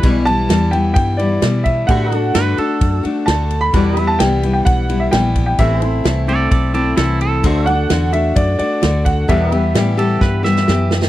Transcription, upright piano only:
X:1
M:4/4
L:1/16
Q:1/4=130
K:Em
V:1 name="Upright piano"
z2 a4 g2 g2 d4 e2 | f4 z8 a3 b- | b3 a g3 g f3 e g3 g | e12- e2 z2 |
z2 f4 e2 d2 d4 f2 | e12- e2 z2 |]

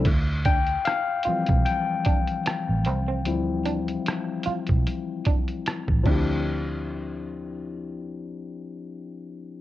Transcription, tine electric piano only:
X:1
M:4/4
L:1/8
Q:"Swing 16ths" 1/4=75
K:Dm
V:1 name="Tine electric piano"
z g f2 g4- | g6 z [F,CDEG]- | [F,CDEG]8 |]
V:2 name="Tine electric piano" clef=bass
z3 [E,F,G,C] z4 | [F,G,CE]3 z4 z | z8 |]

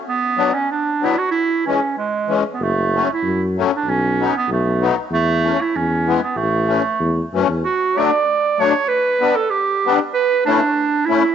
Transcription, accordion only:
X:1
M:2/4
L:1/8
Q:1/4=95
K:A
V:1 name="Accordion"
z [F,B,D] z [F,B,D] | z [E,G,C] z [E,G,C] | z [F,A,C] z [F,A,C] | z [F,B,^D] z [F,B,D] |
z [E,A,C] z [E,G,B,] | z [E,A,C] z [E,A,C] | [K:D] z [F,A,D] z [F,A,D] | z [G,B,D] z [G,B,D] |
z [A,CE] z [A,CE] |]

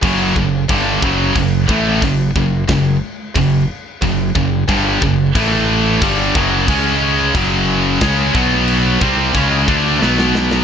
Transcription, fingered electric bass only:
X:1
M:4/4
L:1/8
Q:1/4=90
K:F#m
V:1 name="Fingered electric bass" clef=bass
F,,, F,,, =G,,, F,,, F,,, A,,, F,,, F,,, | F,,, z F,,, z F,,, F,,, =G,,, F,,, | A,,,2 =G,,, F,,, C,,2 F,,,2 | C,, B,,,2 ^B,,, C,, D,, =B,,,2 |]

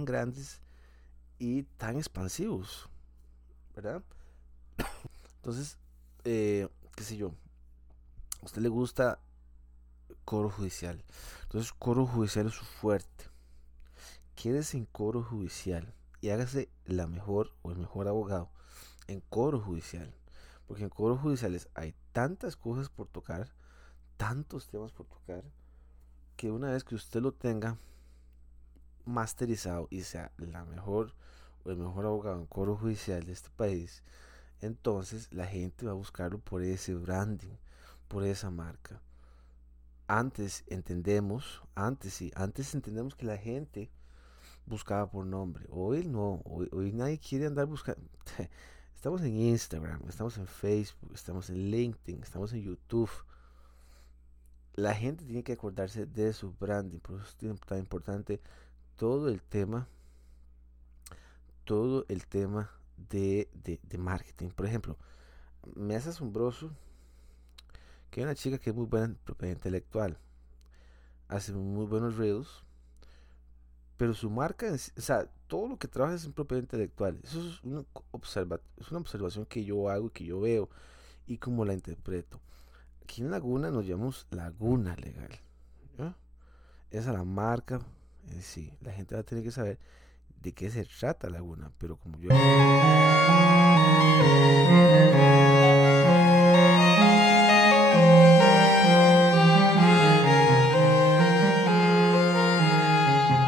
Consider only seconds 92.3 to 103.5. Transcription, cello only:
X:1
M:4/4
L:1/16
Q:1/4=64
K:Bbm
V:1 name="Cello" clef=bass
D,2 E,2 F,2 E,2 D,2 F, E, D,4 | F,4 A,4 =E,2 =G,2 F,2 E, G, | F, E, D, C, E,2 F, =G, F,4 E,2 D, C, |]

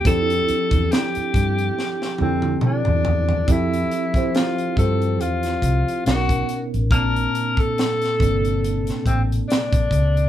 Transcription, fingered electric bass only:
X:1
M:4/4
L:1/16
Q:"Swing 16ths" 1/4=70
K:F
V:1 name="Fingered electric bass" clef=bass
F,,2 z E,, z2 G,,2 z2 F,,2 z E,, E,,2 | F,,2 z4 G,,2 E,,2 C,, z =B,,,2 z A,,, | B,,,2 z4 G,,,4 A,,,2 z B,,, _D,,2 |]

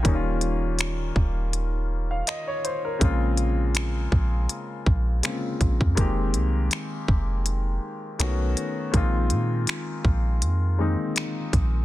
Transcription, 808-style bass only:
X:1
M:4/4
L:1/16
Q:"Swing 16ths" 1/4=81
K:Bbdor
V:1 name="808-style bass" clef=bass
E,,,6 E,,,6 z4 | B,,,6 B,,,2 z2 B,,,2 z2 B,,, F,, | F,,,2 C,,2 z2 F,,,4 z2 =B,,,2 z2 | B,,,2 B,,2 z2 B,,,2 F,,3 z3 B,,,2 |]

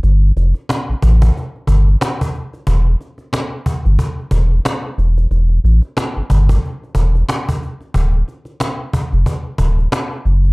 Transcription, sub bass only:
X:1
M:4/4
L:1/16
Q:"Swing 16ths" 1/4=91
K:F
V:1 name="Sub bass" clef=bass
G,,,2 F,,, z2 A,,, A,,,2 z2 G,,,2 z4 | E,,,2 z4 z G,,, z2 E,,,2 z2 E,,,2 | E,,,2 A,,, z2 G,,, G,,,2 z2 E,,,2 z4 | D,,,2 z4 z F,,, z2 D,,,2 z2 ^F,,,2 |]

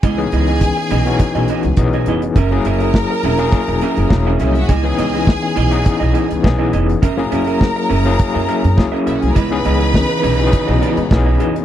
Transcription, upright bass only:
X:1
M:4/4
L:1/16
Q:1/4=103
K:C#dor
V:1 name="Upright bass" clef=bass
C,,2 C,,3 z B,,,2 z B,,, z C,, B,,,2 ^E,,,2 | F,,,2 F,,,3 z E,,,2 z E,,, z F,,, E,,,2 ^B,,,2 | C,,2 C,,3 z B,,,2 z B,,, z C,, B,,,2 ^E,,,2 | F,,,2 F,,,3 z F,,,2 z F,, z F,, C,, z B,,, ^B,,, |
C,,2 C,,3 z B,,,2 z B,,, z C,, B,,,2 ^E,,,2 |]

